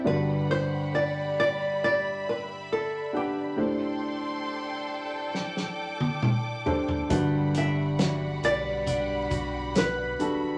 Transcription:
0.04 1.33 G2 medium
0.04 1.33 D3 medium
0.04 3.54 G3 medium
0.04 1.72 D4 medium
0.04 1.72 F#4 medium
0.04 1.72 G4 medium
0.04 0.50 B4 medium
0.04 7.07 D5 medium
0.04 1.73 D5 medium
0.04 1.79 F#5 medium
0.04 3.54 B5 medium
0.51 0.91 C5 medium
0.95 1.35 D5 loud
1.40 1.79 D5 loud
1.81 2.28 D5 loud
1.81 3.56 E5 medium
2.29 2.41 B4 medium
2.72 3.12 A4 medium
3.13 3.55 D4 medium
3.13 3.55 G4 medium
3.13 4.87 G4 medium
3.13 3.56 B4 medium
3.13 3.55 F#5 medium
3.57 4.86 A2 medium
3.57 5.25 D4 medium
3.57 5.25 G4 medium
3.57 5.25 A4 medium
3.57 7.07 A4 medium
3.57 5.25 C5 medium
3.57 7.07 G5 medium
3.57 5.32 C6 medium
5.35 7.09 D6 medium
5.35 snare medium
5.57 snare soft
6.00 high tom medium
6.22 mid tom medium
6.66 7.08 D4 medium
6.66 7.08 G4 medium
6.66 7.08 A4 medium
6.66 7.09 C5 medium
6.66 floor tom medium
6.89 floor tom medium
7.10 8.39 G1 loud
7.10 8.39 G2 medium
7.10 8.39 D3 medium
7.10 10.57 G3 medium
7.10 8.78 D4 medium
7.10 8.78 F#4 medium
7.10 8.78 G4 medium
7.10 8.78 B4 medium
7.10 10.57 D5 medium
7.10 10.57 F#5 medium
7.10 10.57 B5 medium
7.10 kick loud
7.10 closed hi-hat medium
7.54 8.85 D4 medium
7.54 8.44 E5 medium
7.54 closed hi-hat medium
7.99 9.29 F#4 medium
7.99 snare loud
7.99 closed hi-hat medium
8.43 9.27 B1 medium
8.43 9.75 B4 medium
8.43 9.72 D5 loud
8.43 closed hi-hat medium
8.86 10.57 D4 medium
8.86 kick medium
8.86 closed hi-hat medium
9.30 10.15 B1 medium
9.30 10.18 F#4 medium
9.30 kick medium
9.30 closed hi-hat medium
9.75 10.57 B4 medium
9.75 snare medium
9.75 closed hi-hat medium
10.19 10.57 D1 medium
10.19 10.57 D4 medium
10.19 10.57 F#4 medium
10.19 10.57 G4 medium
10.19 10.57 A4 medium
10.19 closed hi-hat medium

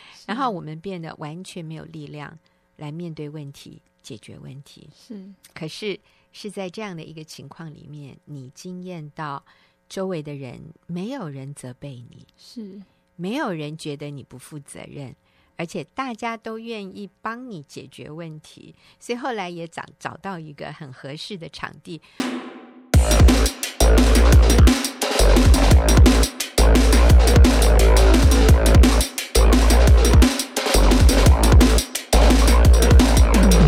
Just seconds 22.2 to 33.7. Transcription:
22.94 23.44 A1 medium
22.94 kick loud
22.94 closed hi-hat loud
22.94 closed hi-hat medium
22.94 crash loud
23.11 snare soft
23.11 closed hi-hat medium
23.11 tambourine medium
23.20 kick loud
23.28 snare loud
23.28 closed hi-hat loud
23.28 closed hi-hat medium
23.37 tambourine soft
23.46 closed hi-hat medium
23.46 tambourine medium
23.63 closed hi-hat loud
23.80 24.14 A1 loud
23.80 closed hi-hat medium
23.80 tambourine medium
23.98 snare loud
23.98 closed hi-hat loud
23.98 open hi-hat medium
24.06 tambourine soft
24.15 24.66 A#1 loud
24.15 snare medium
24.15 closed hi-hat medium
24.15 tambourine medium
24.24 snare soft
24.32 kick loud
24.32 closed hi-hat medium
24.32 closed hi-hat loud
24.41 snare soft
24.49 snare soft
24.49 closed hi-hat medium
24.49 tambourine medium
24.58 kick loud
24.67 snare loud
24.67 closed hi-hat medium
24.76 snare medium
24.76 tambourine soft
24.84 closed hi-hat medium
24.84 tambourine medium
25.01 snare loud
25.01 closed hi-hat medium
25.10 snare medium
25.10 closed hi-hat medium
25.15 snare loud
25.15 closed hi-hat medium
25.19 25.52 G1 loud
25.19 snare soft
25.19 closed hi-hat medium
25.19 tambourine medium
25.28 snare soft
25.36 snare loud
25.36 closed hi-hat medium
25.45 kick loud
25.45 tambourine soft
25.54 25.70 G1 loud
25.54 snare soft
25.54 closed hi-hat medium
25.54 tambourine medium
25.62 snare loud
25.62 closed hi-hat medium
25.70 26.22 A1 loud
25.70 kick loud
25.70 closed hi-hat medium
25.89 snare soft
25.89 closed hi-hat medium
25.89 tambourine medium
25.97 kick loud
26.06 snare loud
26.06 closed hi-hat medium
26.15 tambourine soft
26.22 closed hi-hat medium
26.22 tambourine medium
26.40 closed hi-hat loud
26.40 closed hi-hat medium
26.58 26.91 A1 loud
26.58 closed hi-hat medium
26.58 tambourine medium
26.75 snare loud
26.75 closed hi-hat medium
26.84 tambourine soft
26.92 27.43 A#1 loud
26.92 snare loud
26.92 snare medium
26.92 closed hi-hat medium
26.92 open hi-hat medium
26.92 tambourine medium
27.09 kick loud
27.09 closed hi-hat loud
27.09 closed hi-hat medium
27.19 snare soft
27.27 snare soft
27.27 closed hi-hat medium
27.27 tambourine medium
27.36 kick loud
27.44 27.78 A1 loud
27.44 snare loud
27.44 closed hi-hat medium
27.53 snare medium
27.53 tambourine soft
27.62 closed hi-hat medium
27.62 tambourine medium
27.79 28.47 A1 loud
27.79 closed hi-hat medium
27.96 snare loud
27.96 closed hi-hat medium
27.96 tambourine medium
28.05 snare medium
28.14 snare loud
28.14 closed hi-hat medium
28.23 kick loud
28.23 tambourine soft
28.31 snare soft
28.31 closed hi-hat medium
28.31 tambourine medium
28.40 snare soft
28.49 28.99 A1 medium
28.49 kick loud
28.49 closed hi-hat medium
28.66 snare soft
28.66 closed hi-hat medium
28.66 tambourine medium
28.75 kick loud
28.83 snare loud
28.83 closed hi-hat medium
28.92 tambourine soft
29.01 closed hi-hat medium
29.01 tambourine medium
29.18 closed hi-hat medium
29.35 29.69 A1 loud
29.35 closed hi-hat medium
29.35 tambourine medium
29.53 snare loud
29.53 closed hi-hat medium
29.53 open hi-hat medium
29.61 tambourine soft
29.69 30.21 A#1 loud
29.69 snare soft
29.69 closed hi-hat medium
29.69 tambourine medium
29.79 snare soft
29.87 kick loud
29.87 closed hi-hat medium
29.96 snare soft
30.05 snare soft
30.05 closed hi-hat medium
30.05 tambourine medium
30.13 kick loud
30.22 snare loud
30.22 closed hi-hat medium
30.30 snare medium
30.30 tambourine soft
30.39 closed hi-hat medium
30.39 tambourine medium
30.56 snare loud
30.56 closed hi-hat medium
30.66 snare loud
30.66 closed hi-hat medium
30.69 snare medium
30.69 closed hi-hat medium
30.73 31.07 G1 loud
30.73 snare soft
30.73 closed hi-hat medium
30.73 tambourine medium
30.82 snare medium
30.91 snare loud
30.91 closed hi-hat loud
30.91 closed hi-hat medium
31.00 kick loud
31.00 tambourine soft
31.08 31.25 G1 loud
31.08 snare soft
31.08 closed hi-hat medium
31.08 tambourine medium
31.17 snare loud
31.17 closed hi-hat medium
31.26 31.77 A1 loud
31.26 kick loud
31.26 closed hi-hat medium
31.26 closed hi-hat loud
31.43 snare soft
31.43 closed hi-hat medium
31.43 tambourine medium
31.52 kick loud
31.60 snare loud
31.60 closed hi-hat medium
31.69 tambourine soft
31.78 closed hi-hat medium
31.78 tambourine medium
31.95 closed hi-hat medium
32.13 32.46 A1 loud
32.13 snare loud
32.13 closed hi-hat medium
32.13 tambourine medium
32.21 snare loud
32.21 closed hi-hat medium
32.30 snare loud
32.30 closed hi-hat medium
32.39 snare loud
32.39 closed hi-hat medium
32.39 tambourine soft
32.47 32.98 A#1 loud
32.47 snare soft
32.47 closed hi-hat medium
32.47 tambourine medium
32.65 kick loud
32.65 closed hi-hat loud
32.65 closed hi-hat medium
32.73 tambourine soft
32.82 snare soft
32.82 closed hi-hat medium
32.82 tambourine medium
32.90 kick loud
32.90 closed hi-hat medium
32.99 33.67 A1 loud
32.99 snare loud
32.99 closed hi-hat loud
32.99 closed hi-hat medium
33.08 snare medium
33.08 tambourine soft
33.17 kick medium
33.17 closed hi-hat medium
33.17 tambourine medium
33.34 snare medium
33.34 closed hi-hat loud
33.34 closed hi-hat medium
33.34 high tom medium
33.43 high tom medium
33.43 tambourine soft
33.51 snare soft
33.51 closed hi-hat medium
33.51 tambourine medium
33.60 snare medium
33.60 mid tom medium

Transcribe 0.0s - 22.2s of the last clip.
是。然后我们变得完全没有力量来面对问题、解决问题。是，可是是在这样的一个情况里面，你惊艳到周围的人没有人责备你，是。没有人觉得你不负责任。而且大家都愿意帮你解决问题，所以后来也找找到一个很合适的场地，